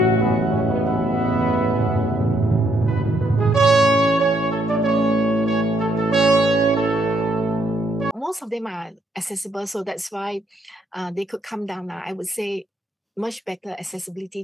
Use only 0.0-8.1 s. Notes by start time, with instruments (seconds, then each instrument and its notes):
Already playing: tuba A1, trombone section F#3 G#3, french horn section F#4, trumpet section E5 F#5
0.01 timpani A2
0.08 timpani A2
0.16 timpani A2
0.20 trombone section F#3 G#3, french horn section B3, trumpet section E5 F#5
0.30 timpani A2
0.46 timpani A2
0.52 timpani A2, french horn section C#4
0.62 timpani A2
0.69 timpani A2, french horn section B3
0.77 timpani A2
0.85 timpani A2, trombone section F#3 G#3, french horn section B3, trumpet section E5 F#5
0.94 timpani A2
1.10 timpani A2
1.17 timpani A2
1.25 timpani A2
1.33 timpani A2
1.41 timpani A2
1.49 timpani A2
1.57 timpani A2
1.64 timpani A2
1.72 timpani A2
1.80 timpani A2
1.87 timpani A2
1.95 timpani A2
2.03 timpani A2
2.11 timpani A2
2.20 timpani A2
2.27 timpani A2
2.35 timpani A2
2.43 timpani A2
2.51 timpani A2
2.58 timpani A2
2.65 timpani A2
2.73 timpani A2
2.81 timpani A2
2.86 timpani A2, french horn section B3, trumpet section B4
2.97 timpani A2
3.05 timpani A2
3.13 timpani A2
3.20 timpani A2, french horn section B3, trumpet section B4
3.30 timpani A2
3.38 timpani A2, french horn section G#3, trumpet section G#4
3.45 timpani A2
3.54 tuba A1, trombone section E3 A3, french horn section C#4, trumpet section C#5
4.20 french horn section C#4, trumpet section C#5
4.52 french horn section A3, trumpet section A4
4.69 french horn section D4, trumpet section D5
4.84 french horn section C#4, trumpet section C#5
5.47 french horn section C#4, trumpet section C#5
5.79 french horn section A3, trumpet section A4
5.96 french horn section A3, trumpet section A4
6.12 french horn section C#4, trumpet section C#5
6.76 french horn section A3, trumpet section A4
8.01 french horn section C#4, trumpet section C#5